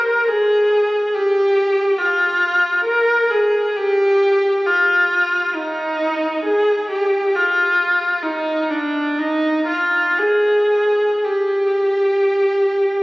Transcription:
Already playing: A#4
0.28 G#4
1.14 G4
1.98 F4
2.85 A#4
3.31 G#4
3.76 G4
4.66 F4
5.55 D#4
6.44 G#4
6.90 G4
7.35 F4
8.23 D#4
8.70 D4
9.19 D#4
9.67 F4
10.18 G#4
11.24 G4

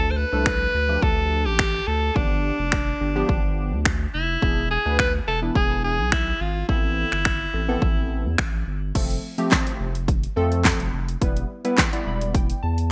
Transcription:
Already playing: D2 F3 A3 D4 A4
0.11 C5
0.17 B4
0.33 C2 F3 A3 D4 A4
0.46 finger snap, kick
0.74 D2
0.89 F3 A3 D4 G4
1.02 D2 A4, kick
1.46 A1 G4
1.59 finger snap, kick
1.87 D2 A4
2.15 G1 F3 B3 D4 G4, kick
2.59 F1
2.72 finger snap, kick
3.01 G1 D4 G4
3.16 F3 B3 D4 G4
3.29 G1, kick
3.72 D2
3.85 finger snap, kick
4.14 F1 E4
4.42 E1 E3 B3 D4 G#4, kick
4.71 G#4
4.85 D2 E3 B3 D4 B4
4.99 B4, finger snap, kick
5.27 E1 A4
5.42 E3 B3 D4 E4
5.55 E1 G#4, kick
5.84 G#4
5.99 B1
6.12 E4, finger snap, kick
6.40 G#1 F4
6.69 A1 E3 B3 C4 E4 A4, kick
7.12 G1, finger snap
7.25 finger snap, kick
7.54 A1 C4 A4
7.68 E3 B3 C4 A4
7.82 A1, kick
8.25 E2
8.38 A1, finger snap, kick
8.67 G1
8.95 F1 F3 A3 C4 A4, kick, closed hi-hat, crash
9.10 closed hi-hat
9.38 F3 A3 C4 G4, closed hi-hat
9.51 kick, snare, clap, closed hi-hat
9.67 closed hi-hat
9.80 F1
9.95 closed hi-hat
10.08 kick, closed hi-hat
10.23 closed hi-hat
10.36 F2 F3 A3 C4 A4
10.52 closed hi-hat
10.65 kick, snare, clap, closed hi-hat
10.80 F1, closed hi-hat
10.93 F1
11.08 closed hi-hat
11.21 E1 G3 B3 E4 B4, kick, closed hi-hat
11.37 closed hi-hat
11.65 G3 B3 E4 B4, closed hi-hat
11.78 kick, snare, clap, closed hi-hat
11.93 G3 B3 E4 D5, closed hi-hat
12.06 E1 B5
12.21 closed hi-hat
12.34 G5, kick, closed hi-hat
12.50 closed hi-hat
12.63 E2 A5
12.78 closed hi-hat

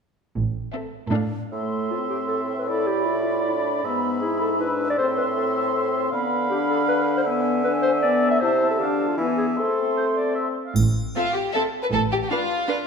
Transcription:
0.35 A1 A2
0.73 C4 A4 E5
1.11 A2 D4 A4 F5
1.51 A2 A3 E5 C6
1.91 C4 F4
2.09 G4
2.28 A4
2.58 B4
2.68 E4 A4 D5 B5
2.87 G4
3.06 F4
3.14 E4
3.22 F4
3.47 D4
3.84 G#2 B3 E5
4.21 E4 G#4
4.41 A4
4.60 D4 B4
4.90 D5
4.98 A2 C4 C5 C6
5.17 B4
5.36 A4
6.11 D3 B3 F5 B5
6.50 D4 G4
6.70 A4
6.89 B4
7.17 C5
7.26 B3 E5 G#5
7.64 D4 B4
7.82 C5
8.02 B3 D5
8.31 E5
8.40 C3 E4 C5 A5
8.70 A4
8.79 D3 D4 G4 F5
9.08 F4
9.17 E3 B3 E4 E5 G#5
9.37 G#4
9.57 A3 C4 A4 C6
9.97 C5
10.16 D5
10.35 E5
10.66 F5
10.76 A1 A2, triangle
11.16 C4 F4 A4 E5
11.34 G4
11.53 C4 A4 E5
11.83 B4
11.90 A1 A2 A4
12.12 G4
12.23 G4
12.29 D4 F4 B4 F5
12.68 D4 B4 F5

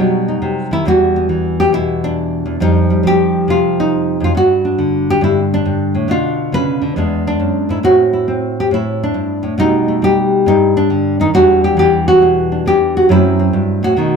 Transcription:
Already playing: B2 D#4
0.00 F#3 G3
0.28 D#4
0.42 C3
0.71 D#3 E4
0.85 E2 E3 G3 B3 F#4
1.16 B3
1.29 E3
1.60 G4
1.72 B2 E4
2.04 D4
2.46 E2
2.60 F2 F3 G3 D#4
2.90 G3
3.03 F3 G4
3.48 C3 F4
3.80 D#4
4.20 F2 F4
4.35 G2 F#4
4.65 D4
4.78 D3
5.10 G4
5.21 G2 E4
5.54 D4
5.66 G2
5.95 A2
6.08 B2 D3 D4 F4
6.52 C#3 B4
6.82 D3
6.96 E2 G#3 B3 D4
7.27 D4
7.40 F#2
7.69 G#2 E4
7.83 A2 C4 E4 F#4
8.13 E4
8.28 C4
8.60 G4
8.71 A2 E4
9.03 D4
9.14 G2
9.43 A2
9.58 B2 G3 A3 D#4
9.88 A3
10.02 G3 G4
10.46 G2 D#4
10.77 D4
10.90 D3
11.20 D#3 D#4
11.34 E2 E3 G3 D4 F#4
11.64 G4
11.77 E3 G4
12.08 F#4
12.22 B2
12.52 D4
12.66 E3 G4
12.97 F#4
13.09 F#2 F#3 A3 C4 E4
13.39 C4
13.53 G2
13.83 A2 F#4
13.96 B2 D#3 A3 D#4

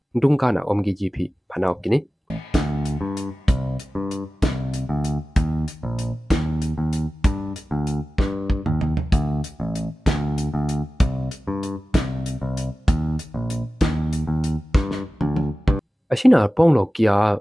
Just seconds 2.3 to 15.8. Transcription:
2.54 D2, kick, snare, closed hi-hat
2.86 closed hi-hat
3.01 G2
3.17 closed hi-hat
3.48 C2, kick, closed hi-hat
3.80 closed hi-hat
3.95 G2
4.11 closed hi-hat
4.42 C2, kick, snare, closed hi-hat
4.74 closed hi-hat
4.89 D2
5.04 closed hi-hat
5.36 D#2, kick, closed hi-hat
5.68 closed hi-hat
5.83 A#1
5.99 closed hi-hat
6.30 D#2, kick, snare, closed hi-hat
6.62 closed hi-hat
6.78 D#2
6.93 closed hi-hat
7.24 G2, kick, closed hi-hat
7.56 closed hi-hat
7.71 D2
7.87 closed hi-hat
8.18 G2, kick, snare
8.50 kick
8.66 D#2, mid tom
8.81 floor tom
8.97 floor tom
9.12 D2, kick, closed hi-hat
9.44 closed hi-hat
9.60 A1
9.75 closed hi-hat
10.06 D2, kick, snare, closed hi-hat
10.38 closed hi-hat
10.54 D2
10.69 closed hi-hat
11.00 C2, kick, closed hi-hat
11.31 closed hi-hat
11.47 G2
11.63 closed hi-hat
11.94 C2, kick, snare, closed hi-hat
12.26 closed hi-hat
12.42 C2
12.57 closed hi-hat
12.88 D#2, kick, closed hi-hat
13.19 closed hi-hat
13.34 A#1
13.50 closed hi-hat
13.81 D#2, kick, snare, closed hi-hat
14.13 closed hi-hat
14.27 D#2
14.44 closed hi-hat
14.74 G2, kick, snare
14.91 snare
15.21 D2, high tom
15.36 high tom
15.68 G2, kick, mid tom

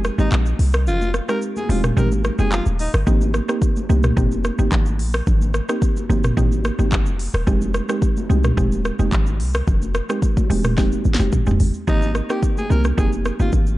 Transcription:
Already playing: F1 G#3 C4 D#4 G4
0.04 cross-stick, shaker
0.18 G#1 G#3 C4 D#4 G4, high conga, shaker
0.32 A#1, clap, low conga, shaker
0.46 high conga, shaker
0.59 C2, open hi-hat
0.73 cross-stick, shaker
0.87 F1 F4, low conga, shaker
1.01 high conga, shaker
1.14 cross-stick, shaker
1.28 G#3 C4 D#4 G4 A#4, cross-stick, shaker
1.42 shaker
1.56 G#4, high conga, shaker
1.69 D#1 G#3 C4 D#4 F4 G4, open hi-hat, high conga, low conga, shaker
1.83 cross-stick, mid tom, shaker
1.97 G#1 G#3 C4 D#4 G4 A#4, mid tom, low conga, shaker
2.12 high conga, shaker
2.24 cross-stick, shaker
2.39 F1 G#3 C4 D#4 G4 G#4, high conga, shaker
2.52 F4, clap, low conga, shaker
2.66 D#1, high conga, shaker
2.79 D#4, open hi-hat, shaker
2.93 G1, cross-stick, shaker
3.07 G#1 A#3 C4 D#4 G4, kick, low conga, shaker
3.21 high conga, shaker
3.34 cross-stick, shaker
3.48 A#3 C4 D#4 G4, cross-stick, shaker
3.62 kick, shaker
3.76 high conga, shaker
3.89 C2 A#3 C4 D#4 G4, high conga, low conga, shaker
4.03 cross-stick, mid tom, shaker
4.17 F1 A#3 C4 D#4 G4, kick, mid tom, low conga, shaker
4.32 high conga, shaker
4.44 cross-stick, shaker
4.59 G1 A#3 C4 D#4 G4, high conga, shaker
4.72 G#1, kick, clap, low conga, shaker
4.86 high conga, shaker
4.99 A#1, open hi-hat
5.13 cross-stick, shaker
5.27 G#1, kick, low conga, shaker
5.41 high conga, shaker
5.54 cross-stick, shaker
5.69 A#3 C4 D#4 G4, cross-stick, shaker
5.82 kick, shaker
5.97 high conga, shaker
6.09 G1 A#3 C4 D#4 G4, high conga, low conga, shaker
6.24 cross-stick, mid tom, shaker
6.37 G#1 A#3 C4 D#4 G4, kick, mid tom, low conga, shaker
6.52 high conga, shaker
6.64 cross-stick, shaker
6.79 G1 A#3 C4 D#4 G4, high conga, shaker
6.92 kick, clap, low conga, shaker
7.06 F1, high conga, shaker
7.19 open hi-hat
7.33 D#1, cross-stick, shaker
7.47 F1 G#3 C4 D#4 G4, kick, low conga, shaker
7.61 high conga, shaker
7.74 cross-stick, shaker
7.89 G#3 C4 D#4 G4, cross-stick, shaker
8.02 kick, shaker
8.17 high conga, shaker
8.29 C2 G#3 C4 D#4 G4, high conga, low conga, shaker
8.44 cross-stick, mid tom, shaker
8.57 D#1 G#3 C4 D#4 G4, kick, mid tom, low conga, shaker
8.72 high conga, shaker
8.85 cross-stick, shaker
8.99 F1 G#3 C4 D#4 G4, high conga, shaker
9.12 G#1, kick, clap, low conga, shaker
9.26 high conga, shaker
9.40 C2, open hi-hat
9.54 cross-stick, shaker
9.68 F1, kick, low conga, shaker
9.82 high conga, shaker
9.95 cross-stick, shaker
10.09 G#3 C4 D#4 G4, cross-stick, shaker
10.22 kick, shaker
10.37 kick, high conga, shaker
10.50 D#1 G#3 C4 D#4 G4, open hi-hat, high conga, low conga, shaker
10.64 cross-stick, mid tom, shaker
10.77 G#3 C4 D#4 G4, kick, snare, low conga, shaker
10.92 high conga, shaker
11.05 G#1, shaker
11.14 snare
11.19 F1 G#3 C4 D#4 G4, high conga, shaker
11.32 kick, mid tom, low conga, shaker
11.47 D#1 G#3 C4 D#4 G4, high conga, shaker
11.51 floor tom
11.60 G1, open hi-hat, shaker
11.74 shaker
11.87 G#1 A#3 C4 D#4 G4, kick, low conga, shaker
12.02 high conga, shaker
12.15 cross-stick, shaker
12.29 A#3 C4 D#4 G4, cross-stick, shaker
12.43 kick, shaker
12.57 G#4, high conga, shaker
12.70 C2 A#3 C4 D#4 G4 A#4, high conga, low conga, shaker
12.84 cross-stick, shaker
12.97 F1 A#3 C4 D#4 G4 G#4, kick, low conga, shaker
13.12 high conga, shaker
13.25 cross-stick, shaker
13.39 G1 A#3 C4 D#4 F4 G4, high conga, shaker
13.52 G#1, kick, low conga, shaker
13.67 high conga, shaker

